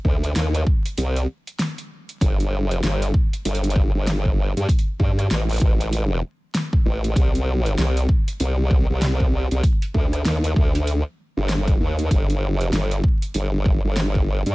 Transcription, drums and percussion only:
0.05 kick medium
0.24 closed hi-hat soft
0.36 cross-stick soft
0.36 snare loud
0.36 closed hi-hat medium
0.55 closed hi-hat medium
0.67 kick loud
0.86 closed hi-hat medium
0.98 closed hi-hat medium
1.16 closed hi-hat soft
1.47 closed hi-hat soft
1.59 snare loud
1.59 closed hi-hat medium
1.78 closed hi-hat soft
2.09 closed hi-hat soft
2.21 kick loud
2.21 closed hi-hat medium
2.40 closed hi-hat soft
2.71 closed hi-hat soft
2.83 snare loud
2.83 closed hi-hat medium
3.02 closed hi-hat medium
3.14 kick loud
3.33 closed hi-hat medium
3.45 closed hi-hat medium
3.55 closed hi-hat medium
3.64 closed hi-hat medium
3.70 closed hi-hat soft
3.76 kick loud
4.07 snare loud
4.07 closed hi-hat medium
4.25 kick medium
4.57 closed hi-hat soft
4.69 kick loud
4.69 closed hi-hat medium
4.79 closed hi-hat soft
5.00 kick medium
5.19 cross-stick soft
5.19 closed hi-hat soft
5.31 snare loud
5.31 closed hi-hat medium
5.49 closed hi-hat soft
5.51 closed hi-hat soft
5.53 closed hi-hat soft
5.54 closed hi-hat soft
5.56 closed hi-hat soft
5.58 closed hi-hat soft
5.60 kick loud
5.60 closed hi-hat soft
5.81 closed hi-hat medium
5.93 closed hi-hat medium
6.55 snare loud
6.55 closed hi-hat medium
6.73 kick loud
7.04 closed hi-hat soft
7.16 kick loud
7.16 closed hi-hat medium
7.35 closed hi-hat soft
7.66 closed hi-hat soft
7.78 snare loud
7.78 closed hi-hat medium
7.97 closed hi-hat medium
8.09 kick loud
8.28 closed hi-hat medium
8.40 closed hi-hat medium
8.71 kick loud
9.02 snare loud
9.02 closed hi-hat medium
9.20 kick medium
9.51 closed hi-hat soft
9.63 kick loud
9.63 closed hi-hat medium
9.82 closed hi-hat soft
9.94 kick medium
10.13 cross-stick soft
10.13 closed hi-hat soft
10.25 snare loud
10.25 closed hi-hat medium
10.44 closed hi-hat medium
10.56 kick loud
10.75 closed hi-hat medium
10.87 closed hi-hat medium
11.49 snare loud
11.49 closed hi-hat medium
11.68 kick loud
11.68 closed hi-hat soft
11.99 closed hi-hat soft
12.11 kick loud
12.11 closed hi-hat medium
12.30 closed hi-hat soft
12.61 closed hi-hat soft
12.73 snare loud
12.73 closed hi-hat medium
12.91 closed hi-hat medium
13.04 kick loud
13.22 closed hi-hat soft
13.34 closed hi-hat medium
13.66 kick loud
13.96 snare loud
13.96 closed hi-hat medium
14.15 kick medium
14.46 closed hi-hat soft

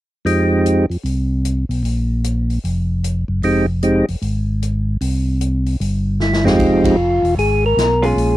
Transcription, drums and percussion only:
0.26 open hi-hat soft
0.66 closed hi-hat soft
0.91 open hi-hat soft
1.05 open hi-hat soft
1.45 closed hi-hat soft
1.71 open hi-hat soft
1.85 open hi-hat soft
2.24 closed hi-hat soft
2.50 open hi-hat soft
2.65 open hi-hat soft
3.04 closed hi-hat soft
3.43 open hi-hat soft
3.83 closed hi-hat soft
4.08 open hi-hat soft
4.22 open hi-hat soft
4.62 closed hi-hat soft
5.01 open hi-hat soft
5.41 closed hi-hat soft
5.66 open hi-hat soft
5.81 open hi-hat soft
6.20 snare soft
6.33 snare soft
6.47 snare medium
6.59 kick medium
6.59 ride medium
6.84 kick medium
6.84 ride medium
7.25 open hi-hat soft
7.39 open hi-hat soft
7.78 snare medium
7.78 closed hi-hat soft
8.03 open hi-hat soft
8.18 open hi-hat soft

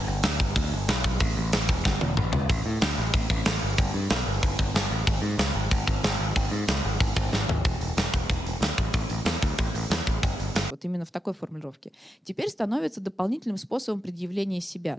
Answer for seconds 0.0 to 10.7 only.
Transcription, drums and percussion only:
0.23 snare loud
0.23 open hi-hat medium
0.40 kick medium
0.56 kick loud
0.56 open hi-hat medium
0.88 snare loud
0.88 open hi-hat medium
1.04 kick medium
1.20 kick loud
1.20 open hi-hat medium
1.53 snare loud
1.53 open hi-hat medium
1.69 kick medium
1.85 kick loud
1.85 snare medium
2.01 high tom medium
2.17 mid tom medium
2.33 floor tom loud
2.49 kick medium
2.49 open hi-hat medium
2.81 snare loud
2.81 open hi-hat medium
3.14 kick loud
3.14 open hi-hat medium
3.30 kick loud
3.45 snare loud
3.45 open hi-hat medium
3.78 kick loud
3.78 open hi-hat medium
4.10 snare loud
4.10 open hi-hat medium
4.43 kick loud
4.43 open hi-hat medium
4.59 kick medium
4.75 snare loud
4.75 open hi-hat medium
5.07 kick loud
5.07 open hi-hat medium
5.39 snare loud
5.39 open hi-hat medium
5.71 kick loud
5.71 open hi-hat medium
5.87 kick loud
6.04 snare loud
6.04 open hi-hat medium
6.36 kick loud
6.36 open hi-hat medium
6.68 snare loud
6.68 open hi-hat medium
7.00 kick loud
7.00 open hi-hat medium
7.17 kick loud
7.33 snare medium
7.49 floor tom medium
7.65 kick loud
7.65 open hi-hat medium
7.81 open hi-hat medium
7.97 snare loud
7.97 open hi-hat medium
8.14 kick medium
8.14 open hi-hat medium
8.30 kick loud
8.30 open hi-hat medium
8.46 open hi-hat medium
8.62 snare loud
8.62 open hi-hat medium
8.78 kick medium
8.78 open hi-hat medium
8.93 kick loud
8.93 open hi-hat medium
9.10 open hi-hat medium
9.26 snare loud
9.26 open hi-hat medium
9.42 kick medium
9.42 open hi-hat medium
9.58 kick loud
9.58 open hi-hat medium
9.75 open hi-hat medium
9.91 snare loud
9.91 open hi-hat medium
10.07 kick medium
10.07 open hi-hat medium
10.23 kick loud
10.23 open hi-hat medium
10.40 open hi-hat medium
10.56 snare loud
10.56 open hi-hat medium

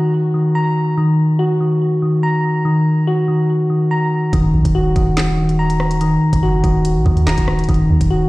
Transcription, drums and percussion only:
4.33 kick loud
4.33 closed hi-hat medium
4.65 kick medium
4.65 closed hi-hat medium
4.96 kick loud
4.96 closed hi-hat medium
5.17 snare loud
5.17 clap loud
5.49 closed hi-hat medium
5.70 closed hi-hat medium
5.80 cross-stick loud
5.91 closed hi-hat medium
6.01 closed hi-hat medium
6.33 kick medium
6.33 closed hi-hat medium
6.64 kick loud
6.64 closed hi-hat medium
6.85 closed hi-hat medium
7.06 kick medium
7.17 closed hi-hat medium
7.27 snare loud
7.27 clap medium
7.38 kick medium
7.38 closed hi-hat medium
7.48 cross-stick loud
7.59 closed hi-hat soft
7.64 closed hi-hat soft
7.69 kick loud
7.69 closed hi-hat soft
7.74 closed hi-hat soft
8.01 kick medium
8.01 closed hi-hat medium

